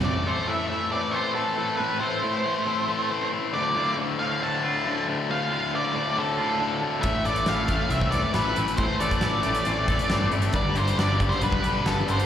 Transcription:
<<
  \new Staff \with { instrumentName = "Lead electric guitar" } { \time 4/4 \key a \minor \tempo 4 = 137 d''8 c''8 e''8 e''8 d''8 c''8 a'4 | b'8 c''2. r8 | d''4 r8 f''8 a''4. r8 | f''4 d''4 a'4. r8 |
e''8 d''8 f''8 f''8 e''8 d''8 b'4 | c''8 d''2. r8 | d''8 c''8 \tuplet 3/2 { d''8. r16 c''8 } b'4 a'8 c''8 | }
  \new Staff \with { instrumentName = "Clean electric guitar" } { \time 4/4 \key a \minor a,8 a'8 e'8 a8 c'8 a'8 c'8 e'8 | a,8 a'8 e'8 a8 c'8 a'8 c'8 e'8 | d,8 f'8 a8 a,8 d8 f'8 d8 a8 | d,8 f'8 a8 a,8 d8 f'8 d8 a8 |
a,8 a'8 e'8 a8 c'8 a'8 c'8 e'8 | a,8 a'8 e'8 a8 c'8 a'8 c'8 e'8 | g,8 g'8 d'8 g8 b8 g'8 b8 d'8 | }
  \new Staff \with { instrumentName = "Distorted electric guitar" } { \clef bass \time 4/4 \key a \minor <a, e a>8 <a, e a>8 <a, e a>8 <a, e a>8 <a, e a>8 <a, e a>8 <a, e a>8 <a, e a>8 | <a, e a>8 <a, e a>8 <a, e a>8 <a, e a>8 <a, e a>8 <a, e a>8 <a, e a>8 <a, e a>8 | <d, a, d>8 <d, a, d>8 <d, a, d>8 <d, a, d>8 <d, a, d>8 <d, a, d>8 <d, a, d>8 <d, a, d>8 | <d, a, d>8 <d, a, d>8 <d, a, d>8 <d, a, d>8 <d, a, d>8 <d, a, d>8 <d, a, d>8 <d, a, d>8 |
<a, e a>8 <a, e a>8 <a, e a>8 <a, e a>8 <a, e a>8 <a, e a>8 <a, e a>8 <a, e a>8 | <a, e a>8 <a, e a>8 <a, e a>8 <a, e a>8 <a, e a>8 <a, e a>8 <a, e a>8 <a, e a>8 | <g, d g>8 <g, d g>8 <g, d g>8 <g, d g>8 <g, d g>8 <g, d g>8 <g, d g>8 <g, d g>8 | }
  \new Staff \with { instrumentName = "Picked electric bass" } { \clef bass \time 4/4 \key a \minor r1 | r1 | r1 | r1 |
a,,8 a,,8 a,,4 c,4 a,,8 a,,8 | a,,8 a,,8 a,,8 a,,8 a,,4 g,8 g,,8 | g,,8 g,,8 g,,4 b,,4 g,,8 g,,8 | }
  \new DrumStaff \with { instrumentName = "Drums" } \drummode { \time 4/4 r4 r4 r4 r4 | r4 r4 r4 r4 | r4 r4 r4 r4 | r4 r4 r4 r4 |
<hh bd>8 hh16 hh16 <hh sn>8 <hh bd>8 hh16 bd16 hh8 <hh sn>8 hh16 hh16 | <hh bd>8 hh16 <hh bd>16 <hh sn>8 hh16 <hh sn>16 hh8 <hh bd>16 hh16 <hh sn>8 hh16 hh16 | <hh bd>8 hh16 hh16 <hh sn>8 <hh bd>16 sn16 hh16 bd16 hh8 <hh sn>8 hh16 hh16 | }
>>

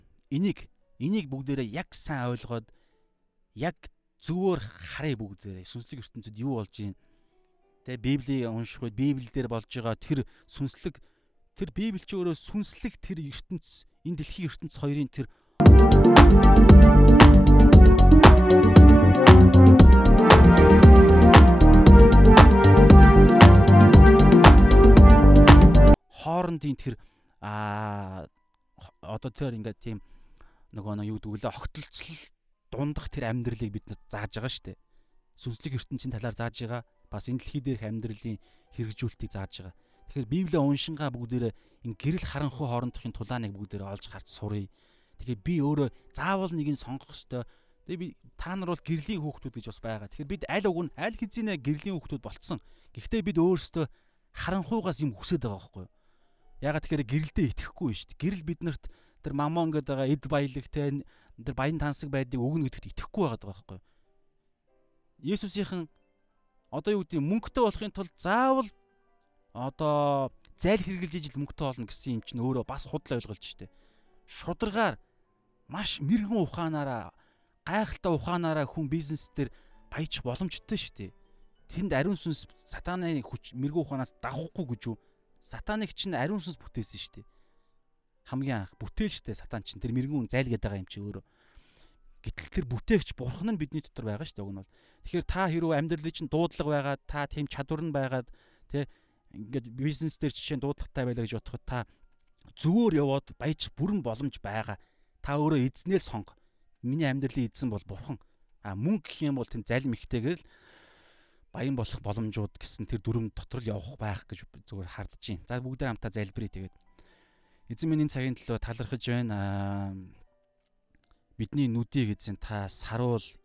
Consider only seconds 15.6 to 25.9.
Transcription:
<<
  \new Staff \with { instrumentName = "Analog polysynth" } { \time 4/4 \key g \minor \tempo 4 = 116 g'8. f'8 g'8. d'8. d'8. d'8 | fis'8. ees'8 fis'8. d'8. c'8. c'8 | bes'8. a'8 bes'8. g'8. f'8. ees'8 | bes'8. a'8 bes'8. g'8. f'8. f'8 |
g'8. f'8 g'8. d'8. d'8. d'8 | }
  \new Staff \with { instrumentName = "Analog synth pad" } { \time 4/4 \key g \minor << { <d bes a'>1 | <d' fis'>1 | <f ees' g'>1 | <d g'>1~ |
<d g'>1 | } \\ { g1 | r1 | <g bes>1~ | <g bes>1~ |
<g bes>1 | } >> }
  \new Staff \with { instrumentName = "Synth arpeggio sound" } { \time 4/4 \key g \minor g16 a16 r16 bes16 d'16 g16 r16 a16 g16 a16 r16 bes16 d'16 g16 r16 a16 | fis16 a16 r16 d'16 fis'16 fis16 r16 a16 fis16 a16 r16 d'16 fis'16 fis16 r16 a16 | f16 g16 r16 bes16 ees'16 f16 r16 g16 f16 g16 r16 bes16 ees'16 f16 r16 g16 | g16 a16 r16 bes16 d'16 g16 r16 a16 g16 a16 r16 bes16 d'16 g16 r16 a16 |
g16 a16 r16 bes16 d'16 g16 r16 a16 g16 a16 r16 bes16 d'16 g16 r16 a16 | }
  \new Staff \with { instrumentName = "Analog synth bass" } { \clef bass \time 4/4 \key g \minor g,,16 r16 g,,16 r16 g,,8 g,,16 g,,16 g,,8 g,,8 g,,8 g,,8 | fis,,8 fis,,8 fis,,16 r16 fis,16 fis,,16 fis,,8 fis,,16 r16 fis,8 fis,8 | ees,,16 r16 ees,,16 r16 ees,,8 ees,,16 ees,,16 ees,,8 ees,,8 ees,,16 r16 ees,,8 | g,,8 g,,8 g,,16 r16 g,16 g,,16 g,,8 g,,16 r16 g,8 g,8 |
g,,16 r16 g,,16 r16 g,,8 g,,16 g,,16 g,,8 g,,8 g,,8 g,,8 | }
  \new DrumStaff \with { instrumentName = "Drums" } \drummode { \time 4/4 <hh bd>16 hh16 hh16 hh16 <hc hh bd>16 hh16 hh16 hh16 <hh bd>16 hh8 hh16 <hc hh bd>16 hh16 hh16 hh16 | <hh bd>16 hh16 hh16 hh16 <hc hh bd>16 hh16 hh16 hh16 <hh bd>16 hh8 hh16 <hc hh bd>16 hh16 hh16 hh16 | <hh bd>16 hh16 hh16 hh16 <hc hh bd>16 hh16 hh16 hh16 <hh bd>16 hh16 hh16 hh16 <hc hh bd>16 hh16 hh16 hh16 | <hh bd>16 hh16 hh16 hh16 <hc hh bd>16 hh16 hh16 hh16 <hh bd>16 hh8 hh16 <hc hh bd tommh>16 hh16 hh16 hh16 |
<hh bd>16 hh16 hh16 <hh tommh>16 <hc hh bd>16 hh16 hh16 hh16 <hh bd>16 hh8 hh16 <hc hh bd>16 <hh tommh>16 hh16 hh16 | }
>>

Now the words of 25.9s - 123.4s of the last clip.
хоорондын тэр а одоо тэр ингээд тийм нөгөө нэг юу гэдэг вэ огтлцол дундах тэр амьдралыг бид зааж байгаа шүү дээ. Сүнслэг ертөнцийн талаар зааж байгаа. Бас энэ дэлхий дээрх амьдралын хэрэгжүүлэлтийг зааж байгаа. Тэгэхээр Библийг уншингаа бүгдээрээ энэ гэрэл харанхуй хоорондохын тулааныг бүгдээрээ олж харж сурыг. Тэгэхээр би өөрөө заавал нэг нь сонгох ёстой Тэгээ би та нар бол гэрлийн хүүхдүүд гэж бас байгаа. Тэгэхээр бид аль уг нь аль хэзээ гэрлийн хүүхдүүд болцсон. Гэхдээ бид өөрсдөө харанхуйгаас юм хүсэж байгаа байхгүй юу? Ягаад тэгэхээр гэрэлдээ итгэхгүй шүү дээ. Гэрэл биднэрт тэр мамон гэдэг байгаа эд баялагтай тэр баян тансаг байдгийг өгнө гэдэгт итгэхгүй байгаа байхгүй юу? Есүсийнхэн одоо юу гэдэг мөнгөтэй болохын тулд заавал одоо зайл хэрглэж ижил мөнгөтэй болно гэсэн юм чинь өөрөө бас худал ойлголж штэ. Шударгаар маш мэрэгэн ухаанаараа гайхалтай ухаанаараа хүн бизнес дээр баяжих боломжтой дээ. Тэнд ариун сүнс сатананы хүч мэрэгүү ухаанаас давхгүй гэж юу? Сатаныг чинь ариун сүнс бүтээсэн дээ. Хамгийн анх бүтээлчтэй сатан чинь тэр мэрэгүүн зайлгээд байгаа юм чи өөрөө. Гэтэл тэр бүтээгч бурхан нь бидний дотор байгаа шүү дээ. Уг нь бол. Тэгэхээр та хэрвээ амьдралын чинь дуудлага байгаад та тийм чадвар нь байгаад тэ ингээд бизнес дээр жишээ нь дуудлагатай байлаа гэж бодоход та зөвөр яваад баяж бүрэн боломж байгаа. Та өөрөө эзнээ сонго. Миний амьдралын эзэн бол бурхан. А мөнгө гэх юм бол тэнд залим ихтэйгээр л баян болох боломжууд гэсэн тэр дүрм дотор л явах байх гэж зүгээр хардж байна. За бүгдээ хамтаа залбирая тэгээд. Эзэн минь энэ цагийн төлөө талархаж байна. Бидний нүдийг эзэн та саруул,